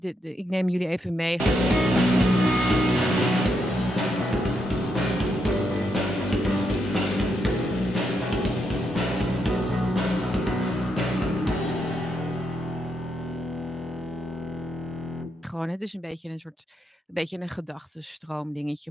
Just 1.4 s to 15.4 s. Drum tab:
CC |x-x-x-x-x-x-----|x---------------|----------------|----------------|
HH |----------------|--o-o-o-o-o-o-o-|o-o-o-o-o-o-o-o-|o-o-o-o-o-o-o-o-|
SD |----ooo-----oooo|----o-------o---|----o------oo---|----o-------o---|
BD |o-o---o---o-----|o------oo-o---o-|o------oo-o---o-|o------oo-o---o-|

CC |----------------|x---------------|----------------|
HH |o-o-o-o-o-o-o-o-|----------------|----------------|
SD |----o----o--o---|----------------|----------------|
BD |o------oo-----o-|o---------------|----------------|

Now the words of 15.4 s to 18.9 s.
Gewoon, het is een beetje een soort, een beetje een gedachtenstroom dingetje.